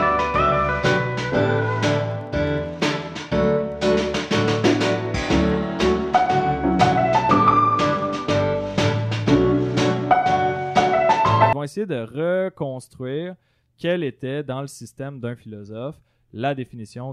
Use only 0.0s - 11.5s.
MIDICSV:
0, 0, Header, 1, 7, 480
1, 0, Start_track
1, 0, Key_signature, 2, "major"
1, 0, Tempo, 495458
1, 1291, Time_signature, 4, 2, 24, 8
1, 11169, End_track
2, 0, Start_track
2, 0, Title_t, "Pedal steel guitar"
2, 0, Program_c, 0, 26
2, 0, Note_on_c, 0, 71, 67
2, 0, Note_on_c, 0, 78, 82
2, 1096, Note_off_c, 0, 71, 0
2, 1099, Note_off_c, 0, 78, 0
2, 11169, End_track
3, 0, Start_track
3, 0, Title_t, "Electric slide guitar"
3, 0, Program_c, 1, 29
3, 23, Note_on_c, 1, 74, 82
3, 172, Note_off_c, 1, 74, 0
3, 182, Note_on_c, 1, 71, 78
3, 332, Note_off_c, 1, 71, 0
3, 343, Note_on_c, 1, 76, 88
3, 492, Note_off_c, 1, 76, 0
3, 504, Note_on_c, 1, 74, 77
3, 652, Note_off_c, 1, 74, 0
3, 666, Note_on_c, 1, 71, 83
3, 814, Note_off_c, 1, 71, 0
3, 827, Note_on_c, 1, 71, 87
3, 1751, Note_off_c, 1, 71, 0
3, 11169, End_track
4, 0, Start_track
4, 0, Title_t, "Honky-tonk piano"
4, 0, Program_c, 2, 3
4, 0, Note_on_c, 2, 55, 62
4, 0, Note_on_c, 2, 59, 60
4, 0, Note_on_c, 2, 62, 59
4, 0, Note_on_c, 2, 66, 66
4, 711, Note_off_c, 2, 55, 0
4, 714, Note_off_c, 2, 59, 0
4, 717, Note_off_c, 2, 62, 0
4, 719, Note_off_c, 2, 66, 0
4, 1277, Note_on_c, 2, 57, 58
4, 1285, Note_on_c, 2, 59, 50
4, 1290, Note_on_c, 2, 62, 49
4, 1296, Note_on_c, 2, 67, 55
4, 2633, Note_off_c, 2, 57, 0
4, 2636, Note_off_c, 2, 59, 0
4, 2639, Note_off_c, 2, 62, 0
4, 2642, Note_off_c, 2, 67, 0
4, 4489, Note_on_c, 2, 59, 66
4, 4493, Note_on_c, 2, 62, 58
4, 4502, Note_on_c, 2, 64, 63
4, 4505, Note_on_c, 2, 66, 69
4, 5099, Note_off_c, 2, 59, 0
4, 5101, Note_off_c, 2, 62, 0
4, 5105, Note_off_c, 2, 64, 0
4, 5107, Note_off_c, 2, 66, 0
4, 5134, Note_on_c, 2, 52, 52
4, 5138, Note_on_c, 2, 54, 50
4, 5142, Note_on_c, 2, 61, 59
4, 5952, Note_on_c, 2, 78, 89
4, 6406, Note_off_c, 2, 52, 0
4, 6411, Note_off_c, 2, 54, 0
4, 6414, Note_off_c, 2, 61, 0
4, 6421, Note_on_c, 2, 52, 45
4, 6426, Note_on_c, 2, 54, 46
4, 6428, Note_on_c, 2, 61, 52
4, 6561, Note_off_c, 2, 52, 0
4, 6564, Note_off_c, 2, 54, 0
4, 6565, Note_off_c, 2, 61, 0
4, 6566, Note_off_c, 2, 78, 0
4, 6598, Note_on_c, 2, 78, 84
4, 6743, Note_off_c, 2, 78, 0
4, 6755, Note_on_c, 2, 76, 84
4, 6902, Note_off_c, 2, 76, 0
4, 6923, Note_on_c, 2, 81, 96
4, 7059, Note_on_c, 2, 50, 50
4, 7066, Note_off_c, 2, 81, 0
4, 7066, Note_on_c, 2, 55, 49
4, 7069, Note_on_c, 2, 59, 59
4, 7081, Note_on_c, 2, 86, 93
4, 7225, Note_off_c, 2, 86, 0
4, 7241, Note_on_c, 2, 86, 113
4, 8161, Note_off_c, 2, 86, 0
4, 8940, Note_off_c, 2, 50, 0
4, 8943, Note_off_c, 2, 55, 0
4, 8944, Note_off_c, 2, 59, 0
4, 8986, Note_on_c, 2, 50, 59
4, 8987, Note_on_c, 2, 57, 51
4, 8995, Note_on_c, 2, 61, 62
4, 9747, Note_off_c, 2, 50, 0
4, 9748, Note_off_c, 2, 57, 0
4, 9752, Note_off_c, 2, 61, 0
4, 9793, Note_on_c, 2, 78, 99
4, 10405, Note_off_c, 2, 78, 0
4, 10433, Note_on_c, 2, 78, 89
4, 10580, Note_off_c, 2, 78, 0
4, 10590, Note_on_c, 2, 76, 90
4, 10738, Note_off_c, 2, 76, 0
4, 10744, Note_on_c, 2, 81, 102
4, 10895, Note_off_c, 2, 81, 0
4, 10896, Note_on_c, 2, 84, 86
4, 11049, Note_on_c, 2, 76, 95
4, 11050, Note_off_c, 2, 84, 0
4, 11061, Note_on_c, 2, 81, 111
4, 11169, Note_off_c, 2, 76, 0
4, 11169, Note_off_c, 2, 81, 0
4, 11169, End_track
5, 0, Start_track
5, 0, Title_t, "Steel-string acoustic guitar"
5, 0, Program_c, 3, 25
5, 326, Note_on_c, 3, 50, 63
5, 326, Note_on_c, 3, 54, 55
5, 327, Note_on_c, 3, 59, 60
5, 330, Note_on_c, 3, 62, 62
5, 336, Note_on_c, 3, 67, 62
5, 551, Note_off_c, 3, 50, 0
5, 552, Note_off_c, 3, 54, 0
5, 552, Note_off_c, 3, 59, 0
5, 553, Note_off_c, 3, 62, 0
5, 556, Note_off_c, 3, 67, 0
5, 802, Note_on_c, 3, 50, 65
5, 807, Note_on_c, 3, 59, 62
5, 809, Note_on_c, 3, 54, 66
5, 809, Note_on_c, 3, 62, 74
5, 818, Note_on_c, 3, 67, 77
5, 924, Note_off_c, 3, 50, 0
5, 927, Note_off_c, 3, 59, 0
5, 928, Note_off_c, 3, 54, 0
5, 928, Note_off_c, 3, 62, 0
5, 932, Note_off_c, 3, 67, 0
5, 1289, Note_on_c, 3, 50, 54
5, 1298, Note_on_c, 3, 55, 61
5, 1302, Note_on_c, 3, 62, 59
5, 1303, Note_on_c, 3, 64, 61
5, 1310, Note_on_c, 3, 69, 72
5, 1513, Note_off_c, 3, 50, 0
5, 1518, Note_off_c, 3, 55, 0
5, 1520, Note_off_c, 3, 62, 0
5, 1520, Note_off_c, 3, 64, 0
5, 1524, Note_off_c, 3, 69, 0
5, 1773, Note_on_c, 3, 55, 68
5, 1776, Note_on_c, 3, 50, 65
5, 1779, Note_on_c, 3, 62, 77
5, 1782, Note_on_c, 3, 64, 81
5, 1784, Note_on_c, 3, 69, 84
5, 1891, Note_off_c, 3, 55, 0
5, 1892, Note_off_c, 3, 50, 0
5, 1894, Note_off_c, 3, 62, 0
5, 1895, Note_off_c, 3, 64, 0
5, 1896, Note_off_c, 3, 69, 0
5, 2253, Note_on_c, 3, 50, 52
5, 2255, Note_on_c, 3, 55, 55
5, 2260, Note_on_c, 3, 62, 60
5, 2261, Note_on_c, 3, 64, 61
5, 2263, Note_on_c, 3, 69, 55
5, 2476, Note_off_c, 3, 50, 0
5, 2477, Note_off_c, 3, 55, 0
5, 2479, Note_off_c, 3, 62, 0
5, 2480, Note_off_c, 3, 64, 0
5, 2481, Note_off_c, 3, 69, 0
5, 2727, Note_on_c, 3, 50, 62
5, 2732, Note_on_c, 3, 55, 71
5, 2734, Note_on_c, 3, 62, 68
5, 2737, Note_on_c, 3, 64, 69
5, 2742, Note_on_c, 3, 69, 75
5, 2848, Note_off_c, 3, 50, 0
5, 2851, Note_off_c, 3, 55, 0
5, 2852, Note_off_c, 3, 62, 0
5, 2853, Note_off_c, 3, 64, 0
5, 2855, Note_off_c, 3, 69, 0
5, 3212, Note_on_c, 3, 50, 58
5, 3212, Note_on_c, 3, 54, 60
5, 3212, Note_on_c, 3, 62, 65
5, 3218, Note_on_c, 3, 57, 65
5, 3218, Note_on_c, 3, 66, 60
5, 3222, Note_on_c, 3, 71, 58
5, 3436, Note_off_c, 3, 50, 0
5, 3436, Note_off_c, 3, 54, 0
5, 3436, Note_off_c, 3, 62, 0
5, 3439, Note_off_c, 3, 57, 0
5, 3439, Note_off_c, 3, 66, 0
5, 3441, Note_off_c, 3, 71, 0
5, 3694, Note_on_c, 3, 50, 67
5, 3694, Note_on_c, 3, 54, 65
5, 3698, Note_on_c, 3, 57, 69
5, 3701, Note_on_c, 3, 62, 70
5, 3702, Note_on_c, 3, 66, 85
5, 3706, Note_on_c, 3, 71, 81
5, 3812, Note_off_c, 3, 50, 0
5, 3812, Note_off_c, 3, 54, 0
5, 3814, Note_off_c, 3, 57, 0
5, 3816, Note_off_c, 3, 62, 0
5, 3816, Note_off_c, 3, 66, 0
5, 3818, Note_off_c, 3, 71, 0
5, 4177, Note_on_c, 3, 50, 60
5, 4179, Note_on_c, 3, 54, 47
5, 4182, Note_on_c, 3, 57, 52
5, 4183, Note_on_c, 3, 66, 60
5, 4184, Note_on_c, 3, 62, 57
5, 4187, Note_on_c, 3, 71, 52
5, 4399, Note_off_c, 3, 50, 0
5, 4400, Note_off_c, 3, 54, 0
5, 4402, Note_off_c, 3, 57, 0
5, 4402, Note_off_c, 3, 66, 0
5, 4403, Note_off_c, 3, 62, 0
5, 4404, Note_off_c, 3, 71, 0
5, 4652, Note_on_c, 3, 50, 66
5, 4653, Note_on_c, 3, 54, 75
5, 4658, Note_on_c, 3, 57, 69
5, 4658, Note_on_c, 3, 62, 71
5, 4661, Note_on_c, 3, 66, 59
5, 4661, Note_on_c, 3, 71, 67
5, 4772, Note_off_c, 3, 50, 0
5, 4772, Note_off_c, 3, 54, 0
5, 4775, Note_off_c, 3, 57, 0
5, 4775, Note_off_c, 3, 62, 0
5, 4776, Note_off_c, 3, 71, 0
5, 4777, Note_off_c, 3, 66, 0
5, 5133, Note_on_c, 3, 50, 64
5, 5133, Note_on_c, 3, 54, 57
5, 5135, Note_on_c, 3, 57, 70
5, 5142, Note_on_c, 3, 66, 62
5, 5144, Note_on_c, 3, 61, 67
5, 5357, Note_off_c, 3, 50, 0
5, 5358, Note_off_c, 3, 54, 0
5, 5359, Note_off_c, 3, 57, 0
5, 5362, Note_off_c, 3, 66, 0
5, 5363, Note_off_c, 3, 61, 0
5, 5607, Note_on_c, 3, 50, 69
5, 5613, Note_on_c, 3, 54, 67
5, 5615, Note_on_c, 3, 57, 70
5, 5616, Note_on_c, 3, 61, 77
5, 5621, Note_on_c, 3, 66, 82
5, 5730, Note_off_c, 3, 50, 0
5, 5733, Note_off_c, 3, 54, 0
5, 5734, Note_off_c, 3, 57, 0
5, 5734, Note_off_c, 3, 61, 0
5, 5737, Note_off_c, 3, 66, 0
5, 6093, Note_on_c, 3, 50, 53
5, 6099, Note_on_c, 3, 54, 52
5, 6101, Note_on_c, 3, 61, 58
5, 6102, Note_on_c, 3, 57, 53
5, 6106, Note_on_c, 3, 66, 58
5, 6318, Note_off_c, 3, 50, 0
5, 6321, Note_off_c, 3, 54, 0
5, 6322, Note_off_c, 3, 61, 0
5, 6323, Note_off_c, 3, 57, 0
5, 6325, Note_off_c, 3, 66, 0
5, 6583, Note_on_c, 3, 50, 65
5, 6591, Note_on_c, 3, 54, 68
5, 6592, Note_on_c, 3, 61, 66
5, 6593, Note_on_c, 3, 57, 70
5, 6597, Note_on_c, 3, 66, 70
5, 6698, Note_off_c, 3, 50, 0
5, 6702, Note_off_c, 3, 54, 0
5, 6703, Note_off_c, 3, 61, 0
5, 6704, Note_off_c, 3, 57, 0
5, 6705, Note_off_c, 3, 66, 0
5, 7063, Note_on_c, 3, 50, 62
5, 7069, Note_on_c, 3, 55, 59
5, 7071, Note_on_c, 3, 62, 57
5, 7075, Note_on_c, 3, 64, 62
5, 7078, Note_on_c, 3, 69, 61
5, 7283, Note_off_c, 3, 50, 0
5, 7286, Note_off_c, 3, 55, 0
5, 7287, Note_off_c, 3, 62, 0
5, 7289, Note_off_c, 3, 64, 0
5, 7291, Note_off_c, 3, 69, 0
5, 7549, Note_on_c, 3, 50, 69
5, 7549, Note_on_c, 3, 55, 77
5, 7555, Note_on_c, 3, 62, 80
5, 7557, Note_on_c, 3, 64, 86
5, 7563, Note_on_c, 3, 69, 80
5, 7662, Note_off_c, 3, 50, 0
5, 7662, Note_off_c, 3, 55, 0
5, 7665, Note_off_c, 3, 62, 0
5, 7666, Note_off_c, 3, 64, 0
5, 7668, Note_off_c, 3, 69, 0
5, 8028, Note_on_c, 3, 50, 53
5, 8030, Note_on_c, 3, 55, 54
5, 8032, Note_on_c, 3, 62, 52
5, 8033, Note_on_c, 3, 64, 55
5, 8035, Note_on_c, 3, 69, 59
5, 8246, Note_off_c, 3, 50, 0
5, 8247, Note_off_c, 3, 55, 0
5, 8248, Note_off_c, 3, 62, 0
5, 8248, Note_off_c, 3, 64, 0
5, 8249, Note_off_c, 3, 69, 0
5, 8503, Note_on_c, 3, 50, 74
5, 8503, Note_on_c, 3, 55, 69
5, 8506, Note_on_c, 3, 64, 67
5, 8508, Note_on_c, 3, 62, 61
5, 8517, Note_on_c, 3, 69, 75
5, 8618, Note_off_c, 3, 50, 0
5, 8618, Note_off_c, 3, 55, 0
5, 8620, Note_off_c, 3, 64, 0
5, 8621, Note_off_c, 3, 62, 0
5, 8625, Note_off_c, 3, 69, 0
5, 8974, Note_on_c, 3, 47, 63
5, 8980, Note_on_c, 3, 54, 58
5, 8982, Note_on_c, 3, 62, 58
5, 8984, Note_on_c, 3, 57, 56
5, 8985, Note_on_c, 3, 66, 71
5, 9198, Note_off_c, 3, 47, 0
5, 9201, Note_off_c, 3, 54, 0
5, 9202, Note_off_c, 3, 62, 0
5, 9204, Note_off_c, 3, 57, 0
5, 9204, Note_off_c, 3, 66, 0
5, 9461, Note_on_c, 3, 47, 69
5, 9463, Note_on_c, 3, 54, 73
5, 9468, Note_on_c, 3, 57, 82
5, 9471, Note_on_c, 3, 62, 69
5, 9472, Note_on_c, 3, 66, 84
5, 9577, Note_off_c, 3, 47, 0
5, 9578, Note_off_c, 3, 54, 0
5, 9581, Note_off_c, 3, 57, 0
5, 9582, Note_off_c, 3, 62, 0
5, 9583, Note_off_c, 3, 66, 0
5, 9938, Note_on_c, 3, 47, 57
5, 9946, Note_on_c, 3, 57, 54
5, 9946, Note_on_c, 3, 62, 62
5, 9947, Note_on_c, 3, 54, 55
5, 9948, Note_on_c, 3, 66, 63
5, 10160, Note_off_c, 3, 47, 0
5, 10164, Note_off_c, 3, 54, 0
5, 10164, Note_off_c, 3, 57, 0
5, 10164, Note_off_c, 3, 62, 0
5, 10165, Note_off_c, 3, 66, 0
5, 10416, Note_on_c, 3, 54, 75
5, 10417, Note_on_c, 3, 47, 63
5, 10426, Note_on_c, 3, 62, 67
5, 10427, Note_on_c, 3, 57, 62
5, 10429, Note_on_c, 3, 66, 85
5, 10534, Note_off_c, 3, 47, 0
5, 10534, Note_off_c, 3, 54, 0
5, 10539, Note_off_c, 3, 57, 0
5, 10539, Note_off_c, 3, 62, 0
5, 10540, Note_off_c, 3, 66, 0
5, 10891, Note_on_c, 3, 52, 52
5, 10894, Note_on_c, 3, 55, 55
5, 10902, Note_on_c, 3, 64, 59
5, 10902, Note_on_c, 3, 69, 69
5, 10903, Note_on_c, 3, 61, 56
5, 11116, Note_off_c, 3, 52, 0
5, 11117, Note_off_c, 3, 55, 0
5, 11121, Note_off_c, 3, 61, 0
5, 11121, Note_off_c, 3, 64, 0
5, 11121, Note_off_c, 3, 69, 0
5, 11169, End_track
6, 0, Start_track
6, 0, Title_t, "Upright bass"
6, 0, Program_c, 4, 32
6, 0, Note_on_c, 4, 38, 77
6, 262, Note_off_c, 4, 38, 0
6, 333, Note_on_c, 4, 37, 79
6, 740, Note_off_c, 4, 37, 0
6, 809, Note_on_c, 4, 35, 95
6, 1218, Note_off_c, 4, 35, 0
6, 1290, Note_on_c, 4, 33, 89
6, 2059, Note_off_c, 4, 33, 0
6, 2255, Note_on_c, 4, 40, 77
6, 3023, Note_off_c, 4, 40, 0
6, 3214, Note_on_c, 4, 38, 85
6, 3983, Note_off_c, 4, 38, 0
6, 4178, Note_on_c, 4, 33, 74
6, 4946, Note_off_c, 4, 33, 0
6, 5135, Note_on_c, 4, 38, 94
6, 5520, Note_off_c, 4, 38, 0
6, 5618, Note_on_c, 4, 38, 72
6, 6026, Note_off_c, 4, 38, 0
6, 6099, Note_on_c, 4, 37, 71
6, 6506, Note_off_c, 4, 37, 0
6, 6581, Note_on_c, 4, 35, 90
6, 6987, Note_off_c, 4, 35, 0
6, 7062, Note_on_c, 4, 33, 90
6, 7444, Note_off_c, 4, 33, 0
6, 7547, Note_on_c, 4, 30, 65
6, 7951, Note_off_c, 4, 30, 0
6, 8022, Note_on_c, 4, 31, 72
6, 8428, Note_off_c, 4, 31, 0
6, 8503, Note_on_c, 4, 33, 84
6, 8909, Note_off_c, 4, 33, 0
6, 8985, Note_on_c, 4, 35, 95
6, 9749, Note_off_c, 4, 35, 0
6, 9939, Note_on_c, 4, 30, 77
6, 10704, Note_off_c, 4, 30, 0
6, 10901, Note_on_c, 4, 33, 95
6, 11169, Note_off_c, 4, 33, 0
6, 11169, End_track
7, 0, Start_track
7, 0, Title_t, "Drums"
7, 181, Note_on_c, 9, 38, 38
7, 278, Note_off_c, 9, 38, 0
7, 332, Note_on_c, 9, 36, 34
7, 336, Note_on_c, 9, 25, 47
7, 429, Note_off_c, 9, 36, 0
7, 816, Note_on_c, 9, 38, 64
7, 816, Note_on_c, 9, 44, 56
7, 913, Note_off_c, 9, 38, 0
7, 913, Note_off_c, 9, 44, 0
7, 1135, Note_on_c, 9, 38, 42
7, 1232, Note_off_c, 9, 38, 0
7, 1290, Note_off_c, 9, 25, 0
7, 1290, Note_on_c, 9, 25, 52
7, 1291, Note_on_c, 9, 36, 34
7, 1387, Note_off_c, 9, 36, 0
7, 1766, Note_on_c, 9, 38, 72
7, 1766, Note_on_c, 9, 44, 55
7, 1863, Note_off_c, 9, 38, 0
7, 1863, Note_off_c, 9, 44, 0
7, 2250, Note_off_c, 9, 25, 0
7, 2250, Note_on_c, 9, 25, 57
7, 2252, Note_on_c, 9, 36, 31
7, 2348, Note_off_c, 9, 36, 0
7, 2731, Note_on_c, 9, 38, 67
7, 2731, Note_on_c, 9, 44, 56
7, 2828, Note_off_c, 9, 38, 0
7, 2828, Note_off_c, 9, 44, 0
7, 3055, Note_on_c, 9, 38, 38
7, 3152, Note_off_c, 9, 38, 0
7, 3207, Note_off_c, 9, 25, 0
7, 3207, Note_on_c, 9, 25, 46
7, 3211, Note_on_c, 9, 36, 36
7, 3307, Note_off_c, 9, 36, 0
7, 3693, Note_on_c, 9, 44, 58
7, 3790, Note_off_c, 9, 44, 0
7, 3844, Note_on_c, 9, 38, 54
7, 3941, Note_off_c, 9, 38, 0
7, 4011, Note_on_c, 9, 38, 68
7, 4108, Note_off_c, 9, 38, 0
7, 4172, Note_on_c, 9, 38, 61
7, 4269, Note_off_c, 9, 38, 0
7, 4335, Note_on_c, 9, 38, 59
7, 4432, Note_off_c, 9, 38, 0
7, 4495, Note_on_c, 9, 38, 77
7, 4592, Note_off_c, 9, 38, 0
7, 4654, Note_on_c, 9, 38, 58
7, 4654, Note_on_c, 9, 44, 61
7, 4751, Note_off_c, 9, 38, 0
7, 4751, Note_off_c, 9, 44, 0
7, 4979, Note_on_c, 9, 49, 77
7, 4980, Note_on_c, 9, 36, 66
7, 5076, Note_off_c, 9, 49, 0
7, 5077, Note_off_c, 9, 36, 0
7, 5135, Note_off_c, 9, 25, 0
7, 5135, Note_on_c, 9, 25, 51
7, 5135, Note_on_c, 9, 36, 21
7, 5135, Note_on_c, 9, 38, 46
7, 5231, Note_off_c, 9, 36, 0
7, 5232, Note_off_c, 9, 38, 0
7, 5616, Note_on_c, 9, 36, 24
7, 5618, Note_on_c, 9, 38, 69
7, 5618, Note_on_c, 9, 44, 53
7, 5713, Note_off_c, 9, 36, 0
7, 5715, Note_off_c, 9, 38, 0
7, 5715, Note_off_c, 9, 44, 0
7, 5942, Note_on_c, 9, 38, 35
7, 6038, Note_off_c, 9, 38, 0
7, 6096, Note_off_c, 9, 25, 0
7, 6096, Note_on_c, 9, 25, 48
7, 6096, Note_on_c, 9, 36, 17
7, 6096, Note_on_c, 9, 38, 45
7, 6193, Note_off_c, 9, 36, 0
7, 6193, Note_off_c, 9, 38, 0
7, 6578, Note_on_c, 9, 36, 21
7, 6580, Note_on_c, 9, 38, 66
7, 6580, Note_on_c, 9, 44, 62
7, 6675, Note_off_c, 9, 36, 0
7, 6677, Note_off_c, 9, 38, 0
7, 6677, Note_off_c, 9, 44, 0
7, 6904, Note_on_c, 9, 38, 40
7, 7001, Note_off_c, 9, 38, 0
7, 7060, Note_on_c, 9, 36, 26
7, 7063, Note_off_c, 9, 25, 0
7, 7063, Note_on_c, 9, 25, 49
7, 7063, Note_on_c, 9, 38, 45
7, 7157, Note_off_c, 9, 36, 0
7, 7160, Note_off_c, 9, 38, 0
7, 7542, Note_on_c, 9, 36, 21
7, 7544, Note_on_c, 9, 38, 76
7, 7544, Note_on_c, 9, 44, 54
7, 7639, Note_off_c, 9, 36, 0
7, 7641, Note_off_c, 9, 38, 0
7, 7641, Note_off_c, 9, 44, 0
7, 7871, Note_on_c, 9, 38, 38
7, 7968, Note_off_c, 9, 38, 0
7, 8023, Note_on_c, 9, 36, 21
7, 8024, Note_off_c, 9, 25, 0
7, 8024, Note_on_c, 9, 25, 60
7, 8024, Note_on_c, 9, 38, 47
7, 8120, Note_off_c, 9, 36, 0
7, 8121, Note_off_c, 9, 38, 0
7, 8503, Note_on_c, 9, 36, 26
7, 8503, Note_on_c, 9, 38, 71
7, 8503, Note_on_c, 9, 44, 57
7, 8600, Note_off_c, 9, 36, 0
7, 8600, Note_off_c, 9, 38, 0
7, 8600, Note_off_c, 9, 44, 0
7, 8829, Note_on_c, 9, 38, 41
7, 8926, Note_off_c, 9, 38, 0
7, 8983, Note_on_c, 9, 36, 29
7, 8984, Note_off_c, 9, 25, 0
7, 8984, Note_on_c, 9, 25, 59
7, 8984, Note_on_c, 9, 38, 45
7, 9080, Note_off_c, 9, 36, 0
7, 9080, Note_off_c, 9, 38, 0
7, 9461, Note_on_c, 9, 36, 25
7, 9464, Note_on_c, 9, 38, 68
7, 9464, Note_on_c, 9, 44, 69
7, 9558, Note_off_c, 9, 36, 0
7, 9561, Note_off_c, 9, 38, 0
7, 9561, Note_off_c, 9, 44, 0
7, 9939, Note_off_c, 9, 25, 0
7, 9939, Note_on_c, 9, 25, 41
7, 9939, Note_on_c, 9, 38, 47
7, 9940, Note_on_c, 9, 36, 20
7, 10036, Note_off_c, 9, 38, 0
7, 10037, Note_off_c, 9, 36, 0
7, 10419, Note_on_c, 9, 36, 22
7, 10421, Note_on_c, 9, 38, 70
7, 10421, Note_on_c, 9, 44, 50
7, 10516, Note_off_c, 9, 36, 0
7, 10518, Note_off_c, 9, 38, 0
7, 10518, Note_off_c, 9, 44, 0
7, 10745, Note_on_c, 9, 38, 42
7, 10842, Note_off_c, 9, 38, 0
7, 10898, Note_on_c, 9, 36, 21
7, 10902, Note_off_c, 9, 25, 0
7, 10902, Note_on_c, 9, 25, 53
7, 10902, Note_on_c, 9, 38, 49
7, 10995, Note_off_c, 9, 36, 0
7, 10999, Note_off_c, 9, 38, 0
7, 11169, Note_off_c, 9, 25, 0
7, 11169, End_track
0, 0, End_of_file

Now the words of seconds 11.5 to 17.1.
vont essayer de reconstruire quelle était dans le système d'un philosophe la définition